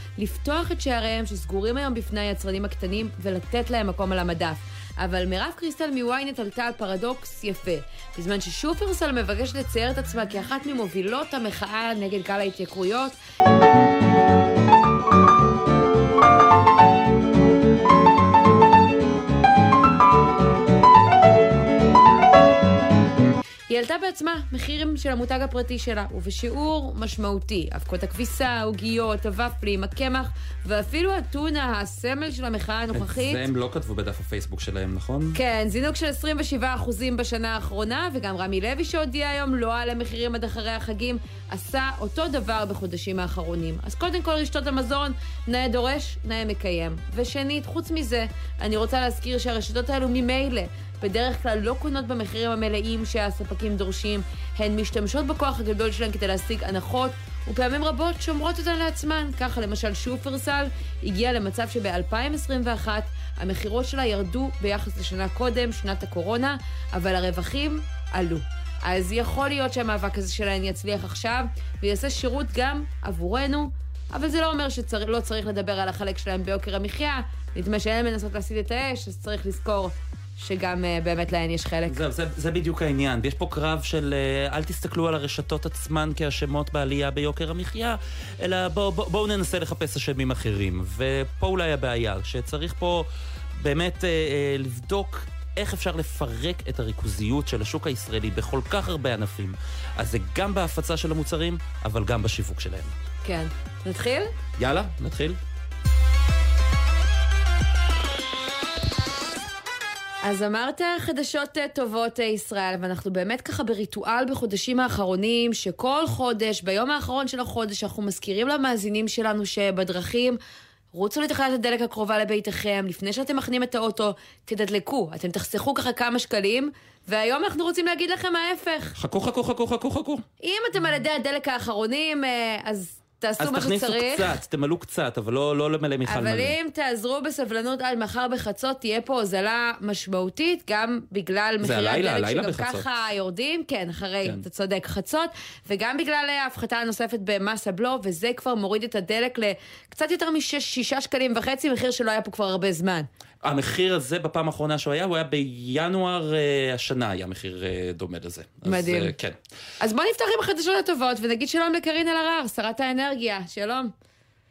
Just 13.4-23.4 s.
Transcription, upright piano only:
X:1
M:4/4
L:1/8
Q:"Swing" 1/4=216
K:A
V:1 name="Upright piano"
c [FA]6 z | z [ga] d'2 [c'd'] [c'd']3- | [c'd']3 z [=fc'd'] [fd'] [a=c'] [ac'] | [fa]2 z6 |
[b=c'] a c' a c' a a z | z3 =g2 =c' e' [bd']- | [bd']3 z2 b a [=f^f] | e4 z b a [=f^f] |
[ce]4 z4 |]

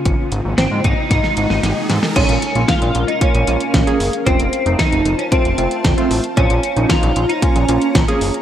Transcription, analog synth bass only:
X:1
M:4/4
L:1/16
Q:1/4=114
K:Bbm
V:1 name="Analog synth bass" clef=bass
A,,, z A,,, A,,, A,,, A,, A,,, z A,,, z A,,, A,,, A,,, z A,, z | B,,, B,,, z B,,, z B,,, B,,, z2 B,,, B,,, z B,,, z G,,, z | F,,, F,,, z F,,, z F,,, F,,, z2 F,,, F,,, z F,,, z =A,,, z | B,,, B,,, z B,,, z B,,, B,,, z2 B,,, B,,, z B,,, z G,,, z |]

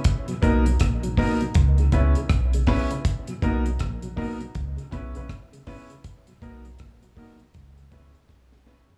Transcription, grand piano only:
X:1
M:4/4
L:1/16
Q:"Swing 16ths" 1/4=80
K:B
V:1 name="Grand piano"
z2 [B,DA] z3 [B,DA] z3 [CEB] z3 [CEB] [EB] | z2 [B,DA] z3 [B,DA] z3 [CEB] [CEB] z2 [CEB] z | z2 [B,DA] z3 [B,DA] z3 [CEB] z3 [CEB] [EB] |]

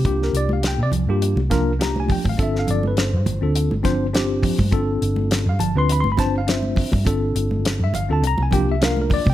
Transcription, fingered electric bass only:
X:1
M:4/4
L:1/16
Q:"Swing 16ths" 1/4=103
K:Gphr
V:1 name="Fingered electric bass" clef=bass
C,,2 C,,3 C, C,, G,,2 C,,6 A,,, | G,,,2 G,,,3 G,, G,,, D,,2 G,,,6 G,, | G,,,2 G,,,3 G,, G,,, D,,2 G,,,6 G,, | G,,,2 G,,,3 G,, G,,, D,, C,, C,,6 C, |]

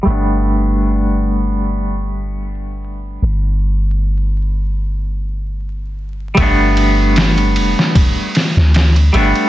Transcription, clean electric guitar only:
X:1
M:4/4
L:1/8
Q:"Swing 16ths" 1/4=76
K:G
V:1 name="Clean electric guitar"
[G,A,B,D]8- | [G,A,B,D]8 | [G,A,B,D]6- [G,A,B,D] [G,A,B,D] |]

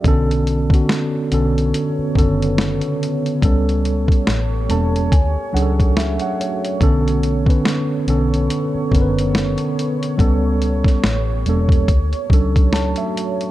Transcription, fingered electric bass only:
X:1
M:4/4
L:1/16
Q:"Swing 16ths" 1/4=71
K:Bm
V:1 name="Fingered electric bass" clef=bass
B,,,3 z3 B,,,2 z2 F,,,3 z3 | C,,3 z A,,,2 E,,,2 D,, z C,,3 z3 | B,,,3 z3 B,,,2 z2 F,,,3 z3 | C,,3 z A,,,2 E,,,2 D,, z C,,3 z3 |]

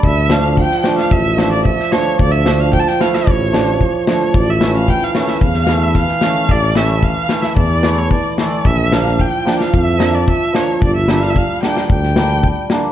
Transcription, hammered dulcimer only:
X:1
M:4/4
L:1/16
Q:1/4=111
K:none
V:1 name="Hammered dulcimer"
z2 [F,A,D] z3 [F,A,D] z3 [F,A,D] z3 [F,A,D] z | z2 [F,A,D] z3 [F,A,E] z3 [F,A,D] z3 [F,A,D] z | z2 [E,A,^C] z3 [E,A,C] z3 [E,A,E] z3 [E,A,C] z | z2 [E,A,^C] z3 [E,A,E] z3 [E,A,E] z3 [E,A,E] z |
z2 [F,_B,D] z3 [F,B,D] z3 [F,B,D] z3 [F,B,D] z | z2 [G,_B,D] z3 [G,B,D] z3 [G,B,D] z3 [G,B,D] z |]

